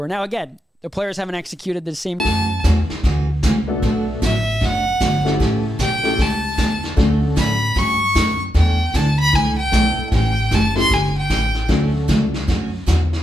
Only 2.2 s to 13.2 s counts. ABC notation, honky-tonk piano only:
X:1
M:4/4
L:1/8
Q:"Swing" 1/4=152
K:D
V:1 name="Honky-tonk piano"
z6 z [A,B,DFA]- | [A,B,DFA]2 z4 z [A,CEGA]- | [A,CEGA]2 z [A,CEGA] z4 | [A,CDFA]3 z4 z |
z6 [A,B,DEA]2 | z3 [A,CEGA] z4 | [A,CDFA]3 z4 z |]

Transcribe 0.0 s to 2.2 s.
were. Now, again, the players haven't executed the same